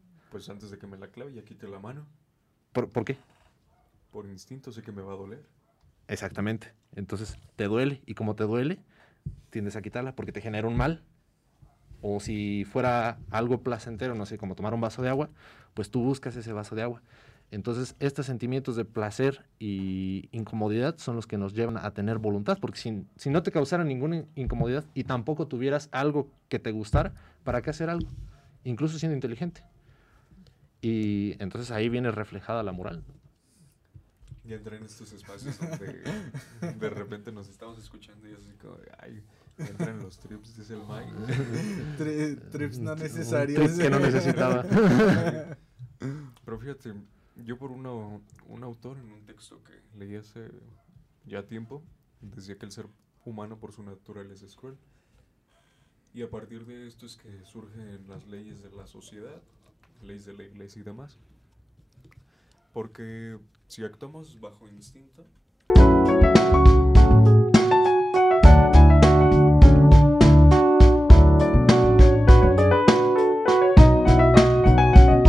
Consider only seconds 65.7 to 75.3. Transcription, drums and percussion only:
65.75 kick loud
65.75 closed hi-hat medium
66.05 closed hi-hat medium
66.35 snare loud
66.35 closed hi-hat medium
66.66 kick medium
66.66 closed hi-hat medium
66.95 kick medium
66.95 closed hi-hat medium
67.25 closed hi-hat medium
67.54 snare loud
67.54 closed hi-hat medium
67.84 closed hi-hat medium
68.13 closed hi-hat medium
68.43 kick loud
68.43 closed hi-hat medium
68.73 snare soft
68.73 closed hi-hat medium
69.02 snare loud
69.02 closed hi-hat medium
69.32 closed hi-hat medium
69.61 kick loud
69.61 closed hi-hat medium
69.91 kick medium
69.91 closed hi-hat medium
70.21 snare loud
70.21 closed hi-hat medium
70.51 snare soft
70.51 closed hi-hat medium
70.80 kick medium
70.80 snare soft
70.80 closed hi-hat medium
71.10 kick loud
71.10 closed hi-hat medium
71.39 closed hi-hat medium
71.69 snare loud
71.69 closed hi-hat medium
71.99 kick medium
71.99 closed hi-hat medium
72.28 kick medium
72.28 closed hi-hat medium
72.58 closed hi-hat medium
72.88 snare loud
72.88 closed hi-hat medium
73.18 closed hi-hat medium
73.48 snare soft
73.48 closed hi-hat medium
73.77 kick loud
73.77 closed hi-hat medium
74.08 snare soft
74.08 closed hi-hat medium
74.37 snare loud
74.37 closed hi-hat medium
74.67 closed hi-hat medium
74.95 kick loud
74.95 closed hi-hat medium
75.25 closed hi-hat medium

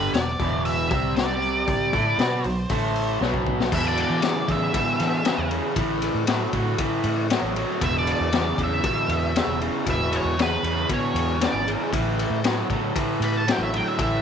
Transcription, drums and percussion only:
0.14 snare loud
0.14 open hi-hat medium
0.39 kick medium
0.39 open hi-hat soft
0.65 open hi-hat medium
0.91 kick loud
0.91 open hi-hat soft
1.16 snare loud
1.16 open hi-hat medium
1.42 open hi-hat soft
1.67 kick medium
1.67 open hi-hat medium
1.93 kick medium
1.93 open hi-hat soft
2.19 snare loud
2.19 open hi-hat medium
2.44 open hi-hat soft
2.69 kick medium
2.69 open hi-hat medium
2.96 open hi-hat soft
3.22 snare medium
3.34 kick medium
3.47 kick medium
3.60 snare medium
3.72 kick loud
3.72 crash loud
3.97 ride medium
4.22 snare loud
4.22 ride medium
4.48 kick medium
4.48 ride medium
4.74 kick medium
4.74 ride medium
5.00 snare soft
5.00 ride medium
5.25 snare loud
5.25 ride medium
5.51 ride medium
5.76 kick loud
5.76 ride medium
6.02 ride medium
6.27 snare loud
6.27 ride medium
6.53 kick medium
6.53 ride medium
6.78 kick loud
6.78 ride medium
7.04 ride medium
7.30 snare loud
7.30 ride medium
7.56 ride medium
7.81 kick loud
7.81 ride medium
8.07 ride medium
8.32 snare loud
8.32 ride medium
8.58 kick medium
8.58 ride medium
8.84 kick loud
8.84 ride medium
9.09 ride medium
9.36 snare loud
9.36 ride medium
9.61 ride medium
9.86 kick medium
9.86 ride medium
10.12 ride medium
10.39 snare loud
10.39 ride medium
10.64 ride medium
10.89 kick loud
10.89 ride medium
11.16 ride medium
11.41 snare medium
11.41 ride medium
11.68 ride medium
11.93 kick medium
11.93 ride medium
12.19 ride medium
12.44 snare loud
12.44 ride medium
12.70 kick medium
12.70 ride medium
12.96 kick loud
12.96 ride medium
13.22 ride medium
13.48 snare loud
13.48 ride medium
13.73 ride medium
13.99 kick loud
13.99 ride medium

